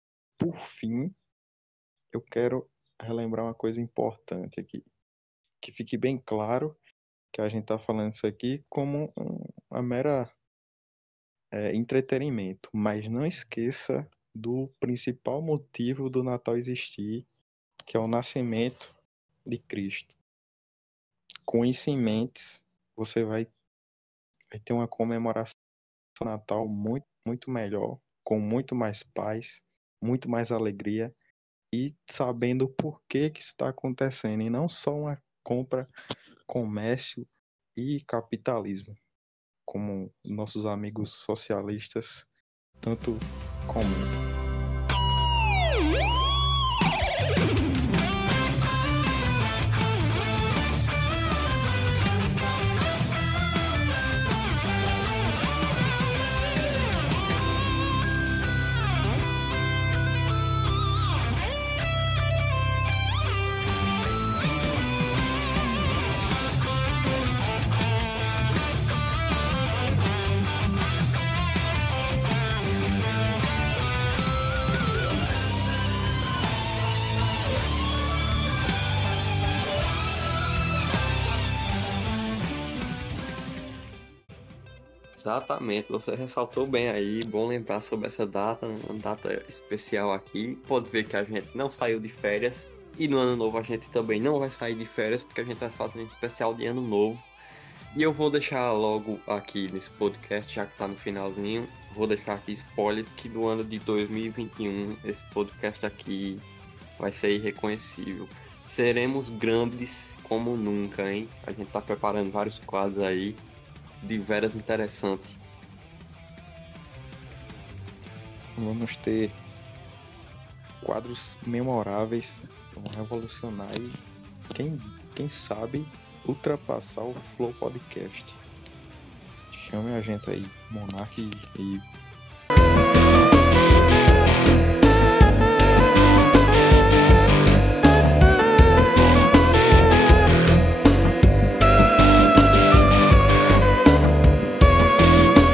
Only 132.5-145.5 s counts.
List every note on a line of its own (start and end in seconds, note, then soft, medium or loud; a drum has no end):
132.50 132.75 B4 medium
132.56 132.80 E1 medium
132.56 135.19 E3 medium
132.56 145.53 B3 medium
132.56 135.19 E4 medium
132.56 145.53 B4 medium
132.56 kick loud
132.56 ride medium
132.76 133.16 C#5 medium
132.76 muted distorted electric guitar stroke soft
132.76 high conga medium
132.94 133.18 E1 medium
132.94 133.19 E2 medium
132.94 133.19 B2 medium
132.94 133.20 E3 medium
132.94 ride medium
132.94 low conga medium
133.13 133.34 D5 loud
133.13 high conga medium
133.32 133.56 E1 medium
133.32 133.53 C#5 loud
133.32 muted distorted electric guitar stroke soft
133.32 snare loud
133.32 ride loud
133.51 133.77 E2 medium
133.51 133.76 B2 medium
133.51 133.76 E3 medium
133.51 133.89 B4 medium
133.70 133.94 E1 medium
133.70 kick medium
133.70 ride medium
133.70 low conga medium
133.88 134.06 E2 medium
133.88 134.07 B2 medium
133.88 134.07 E3 medium
133.88 134.25 G#4 medium
134.07 134.31 E1 medium
134.07 muted distorted electric guitar stroke soft
134.07 kick medium
134.07 ride medium
134.26 134.52 E2 medium
134.26 134.51 B2 medium
134.26 134.51 E3 medium
134.46 134.70 E1 medium
134.46 snare soft
134.46 ride medium
134.46 low conga medium
134.82 135.06 G#1 medium
134.82 135.23 A4 medium
134.82 snare loud
134.82 ride medium
135.02 muted distorted electric guitar stroke soft
135.20 135.44 G1 medium
135.20 138.57 D3 medium
135.20 138.57 D4 medium
135.20 135.30 G#4 medium
135.20 kick loud
135.20 ride medium
135.20 high conga medium
135.20 low conga medium
135.40 135.79 A4 medium
135.40 high conga medium
135.59 135.82 G1 medium
135.59 ride medium
135.77 136.18 B4 medium
135.77 muted distorted electric guitar stroke soft
135.77 high conga medium
135.95 136.20 G1 medium
135.95 136.20 G2 medium
135.95 136.21 D3 medium
135.95 136.21 G3 loud
135.95 ride medium
135.95 low conga medium
136.16 136.34 C#5 medium
136.16 high conga medium
136.33 136.57 G1 medium
136.33 136.47 B4 loud
136.33 muted distorted electric guitar stroke soft
136.33 snare loud
136.33 ride medium
136.48 136.54 G#4 medium
136.52 136.78 G2 medium
136.52 136.78 D3 medium
136.52 136.77 G3 medium
136.52 136.91 A4 medium
136.71 136.95 G1 medium
136.71 kick medium
136.71 ride medium
136.71 low conga medium
136.91 137.08 G2 medium
136.91 137.09 D3 medium
136.91 137.09 G3 medium
136.91 137.26 A4 medium
137.09 137.32 G1 medium
137.09 muted distorted electric guitar stroke soft
137.09 kick medium
137.09 ride medium
137.28 137.53 G2 medium
137.28 137.53 D3 medium
137.28 137.52 G3 medium
137.46 137.69 G1 medium
137.46 snare soft
137.46 ride medium
137.46 low conga medium
137.83 138.30 D2 medium
137.83 138.00 G#4 medium
137.83 snare loud
137.83 ride medium
138.04 muted distorted electric guitar stroke soft
138.21 138.41 F#4 medium
138.21 kick medium
138.21 ride medium
138.21 high conga medium
138.21 low conga medium
138.39 138.79 A4 medium
138.39 high conga medium
138.58 138.82 E1 medium
138.58 141.21 E3 medium
138.58 141.21 E4 medium
138.58 kick loud
138.58 ride medium
138.77 139.13 B4 medium
138.77 muted distorted electric guitar stroke soft
138.77 high conga soft
138.96 139.20 E1 medium
138.96 139.21 E2 medium
138.96 139.21 B2 medium
138.96 139.22 E3 loud
138.96 ride medium
138.96 low conga medium
139.15 139.35 C#5 medium
139.15 high conga medium
139.33 139.57 E1 medium
139.33 139.52 B4 medium
139.33 muted distorted electric guitar stroke soft
139.33 snare loud
139.33 ride loud
139.53 139.79 E2 medium
139.53 139.78 B2 medium
139.53 139.78 E3 medium
139.53 139.93 A4 medium
139.71 139.96 E1 medium
139.71 kick medium
139.71 ride medium
139.71 low conga medium
139.91 140.08 E2 medium
139.91 140.09 B2 medium
139.91 140.09 E3 medium
139.91 140.26 G#4 medium
140.09 140.33 E1 medium
140.09 muted distorted electric guitar stroke medium
140.09 kick medium
140.09 ride medium
140.27 140.53 E2 medium
140.27 140.53 B2 medium
140.27 140.52 E3 medium
140.47 140.71 E1 medium
140.47 ride medium
140.47 low conga medium
140.84 141.08 F#1 medium
140.84 snare loud
140.84 ride medium
141.04 muted distorted electric guitar stroke soft
141.23 141.46 G1 medium
141.23 144.59 G3 medium
141.23 144.59 D4 medium
141.23 kick loud
141.23 ride medium
141.23 high conga medium
141.23 low conga medium
141.42 high conga medium
141.60 141.84 G1 medium
141.60 142.77 E5 loud
141.60 ride loud
141.79 muted distorted electric guitar stroke soft
141.79 high conga medium
141.98 142.22 G1 medium
141.98 142.23 G2 medium
141.98 142.23 D3 medium
141.98 142.23 G3 medium
141.98 ride medium
141.98 low conga medium
142.19 high conga medium
142.35 142.59 G1 medium
142.35 muted distorted electric guitar stroke soft
142.35 snare loud
142.35 ride medium
142.53 142.80 G2 medium
142.53 142.79 D3 medium
142.53 142.79 G3 medium
142.53 high conga medium
142.72 142.97 G1 medium
142.72 143.11 D5 medium
142.72 kick medium
142.72 ride medium
142.72 low conga medium
142.91 143.08 G2 medium
142.91 143.09 D3 medium
142.91 143.09 G3 medium
143.09 143.35 G1 medium
143.09 143.57 C#5 medium
143.09 muted distorted electric guitar stroke soft
143.09 kick medium
143.09 ride medium
143.29 143.55 G2 medium
143.29 143.54 D3 medium
143.29 143.54 G3 medium
143.49 143.73 G1 medium
143.49 snare soft
143.49 ride medium
143.49 low conga medium
143.62 143.97 B4 medium
143.86 144.33 D2 medium
143.86 snare loud
143.86 ride medium
144.04 muted distorted electric guitar stroke soft
144.24 kick medium
144.24 ride medium
144.24 high conga medium
144.24 low conga medium
144.43 high conga medium
144.61 144.85 E1 medium
144.61 145.53 G#3 medium
144.61 145.53 E4 medium
144.61 145.53 C#5 loud
144.61 kick loud
144.61 ride medium
144.79 muted distorted electric guitar stroke medium
144.79 high conga medium
144.98 145.23 E1 medium
144.98 145.23 E2 medium
144.98 145.23 B2 medium
144.98 145.24 E3 loud
144.98 ride medium
144.98 low conga medium
145.18 high conga medium
145.35 145.53 E1 medium
145.35 muted distorted electric guitar stroke soft
145.35 snare loud
145.35 ride loud